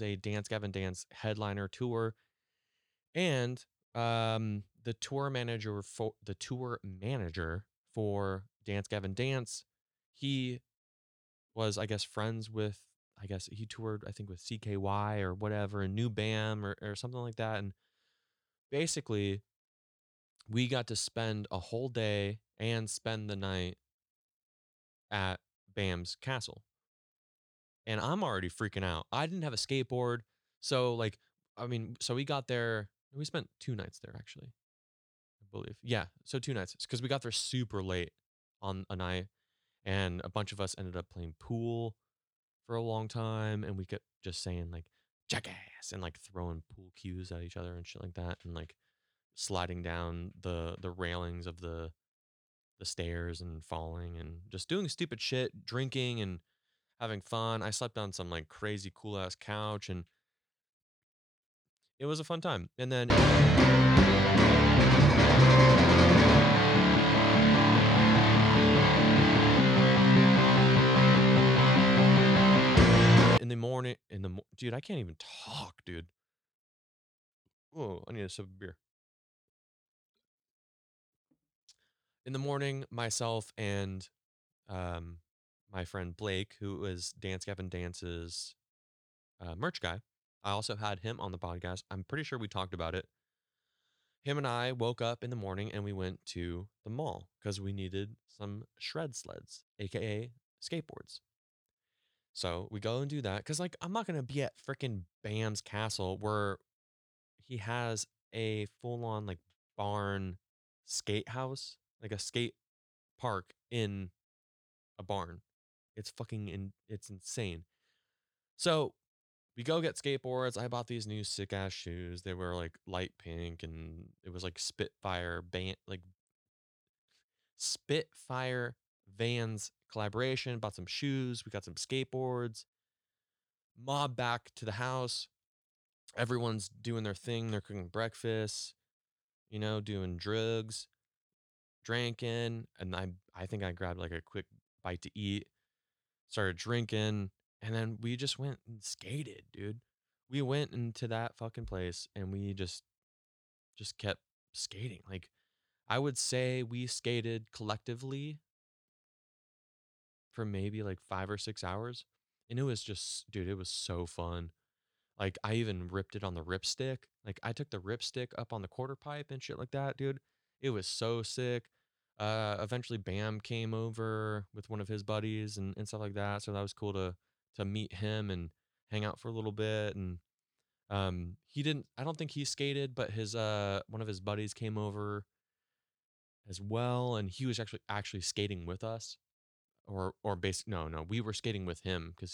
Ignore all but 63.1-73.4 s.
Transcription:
63.17 63.36 D1 loud
63.17 63.36 D2 loud
63.17 63.37 D3 loud
63.17 kick loud
63.17 snare loud
63.17 crash loud
63.17 crash medium
63.37 63.56 D1 medium
63.37 63.53 D2 medium
63.57 63.94 C2 medium
63.57 63.96 C3 loud
63.57 63.97 C4 loud
63.57 snare loud
63.57 crash medium
63.97 64.34 G1 loud
63.97 64.35 G2 loud
63.97 64.36 G3 loud
63.97 kick loud
63.97 snare loud
63.97 crash medium
64.36 64.74 D1 loud
64.36 64.76 D2 loud
64.36 64.76 D3 loud
64.36 snare loud
64.36 crash medium
64.76 64.95 C2 medium
64.76 64.96 C3 loud
64.76 64.97 C4 loud
64.76 snare medium
64.89 snare medium
64.96 65.14 D1 medium
64.96 65.13 D2 medium
64.96 snare medium
65.08 snare medium
65.14 65.34 D1 loud
65.14 65.36 D2 loud
65.14 65.37 D3 loud
65.14 snare medium
65.28 snare medium
65.35 65.73 C2 medium
65.35 65.75 C3 medium
65.35 65.76 C4 loud
65.35 snare medium
65.48 snare medium
65.58 snare medium
65.67 snare medium
65.75 66.14 F1 loud
65.75 66.14 F2 loud
65.75 66.15 F3 loud
65.75 snare loud
65.87 snare medium
65.97 snare loud
66.07 snare loud
66.14 66.35 D1 medium
66.14 66.34 D2 loud
66.14 66.35 D3 loud
66.14 snare loud
66.27 snare medium
66.35 66.55 D2 medium
66.35 66.55 A2 loud
66.35 66.56 D3 loud
66.55 66.74 D2 medium
66.55 66.74 A2 medium
66.55 66.75 D3 loud
66.74 66.94 D2 medium
66.74 66.95 A2 loud
66.74 66.96 D3 loud
66.94 67.13 D2 loud
66.94 67.14 A2 loud
66.94 67.15 D3 loud
67.14 67.34 D2 medium
67.14 67.34 A2 loud
67.14 67.35 D3 loud
67.35 67.54 D2 medium
67.35 67.55 A2 loud
67.35 67.56 D3 loud
67.55 67.75 D2 loud
67.55 67.75 A2 medium
67.55 67.77 D3 loud
67.76 67.95 D2 medium
67.76 67.95 A2 loud
67.76 67.96 D3 loud
67.96 68.14 D2 loud
67.96 68.15 A2 loud
67.96 68.15 D3 loud
68.16 68.35 D2 medium
68.16 68.35 A2 loud
68.16 68.36 D3 medium
68.36 68.54 D2 medium
68.36 68.55 A2 loud
68.36 68.55 D3 loud
68.55 68.75 D2 loud
68.55 68.75 A2 loud
68.55 68.75 D3 loud
68.76 68.95 D2 medium
68.76 68.97 A2 loud
68.76 68.97 D3 loud
68.97 69.16 D2 medium
68.97 69.17 A2 medium
68.97 69.17 D3 medium
69.17 69.36 D2 loud
69.17 69.36 A2 loud
69.17 69.36 D3 loud
69.37 69.55 D2 medium
69.37 69.56 A2 loud
69.37 69.56 D3 loud
69.57 69.76 C3 loud
69.57 69.77 G3 medium
69.57 69.77 C4 loud
69.77 69.96 C3 loud
69.77 69.97 G3 loud
69.77 69.97 C4 loud
69.97 70.16 C3 medium
69.97 70.16 G3 loud
69.97 70.16 C4 loud
70.16 70.35 C3 loud
70.16 70.36 G3 loud
70.16 70.36 C4 loud
70.36 70.55 C3 loud
70.36 70.55 G3 loud
70.36 70.55 C4 loud
70.56 70.74 C3 medium
70.56 70.75 G3 loud
70.56 70.76 C4 loud
70.76 70.95 C3 medium
70.76 70.95 G3 loud
70.76 70.96 C4 loud
70.96 71.14 C3 loud
70.96 71.15 G3 medium
70.96 71.15 C4 loud
71.15 71.35 C3 loud
71.15 71.36 G3 loud
71.15 71.37 C4 loud
71.37 71.55 C3 medium
71.37 71.56 G3 loud
71.37 71.57 C4 loud
71.56 71.75 C3 loud
71.56 71.77 G3 loud
71.56 71.77 C4 loud
71.76 71.96 C3 medium
71.76 71.97 G3 loud
71.76 71.97 C4 loud
71.97 72.17 C3 loud
71.97 72.17 G3 loud
71.97 72.17 C4 loud
72.18 72.35 C3 medium
72.18 72.35 G3 loud
72.18 72.36 C4 loud
72.36 72.55 C3 loud
72.36 72.55 G3 loud
72.36 72.56 C4 medium
72.56 72.75 C3 medium
72.56 72.76 G3 loud
72.56 72.76 C4 loud
72.75 73.11 A#1 loud
72.75 72.95 A#2 loud
72.75 72.96 F3 loud
72.75 72.97 A#3 loud
72.75 kick loud
72.75 snare loud
72.75 crash loud
72.96 73.17 A#2 medium
72.96 73.17 F3 medium
72.96 73.18 A#3 loud
73.17 73.35 A#1 loud
73.17 73.36 A#2 medium
73.17 73.37 F3 loud
73.17 73.38 A#3 loud
73.17 snare loud
73.17 open hi-hat medium

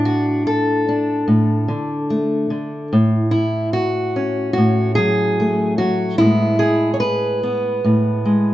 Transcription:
0.00 1.26 A2 medium
0.00 0.87 D4 medium
0.05 0.46 F#4 medium
0.47 2.92 A4 medium
0.89 2.88 D4 soft
1.28 1.70 A2 medium
1.68 2.49 D3 soft
2.10 2.87 A3 soft
2.50 2.92 D3 soft
2.93 4.56 A2 medium
3.31 3.73 E4 medium
3.73 4.52 F#4 medium
4.16 6.15 C#4 soft
4.53 4.95 F#4 medium
4.58 6.18 A2 medium
4.95 5.78 F#3 soft
4.95 5.78 G#4 medium
5.40 6.16 A3 soft
5.78 6.15 F#3 soft
5.78 6.18 F#4 medium
6.18 7.83 A2 medium
6.18 8.24 G#3 soft
6.18 6.59 B3 soft
6.18 6.93 E4 medium
6.59 7.42 G#4 medium
6.94 7.00 C#5 medium
7.00 8.53 B4 medium
7.43 8.53 B3 soft
7.85 8.53 A2 medium
8.25 8.53 G#3 soft

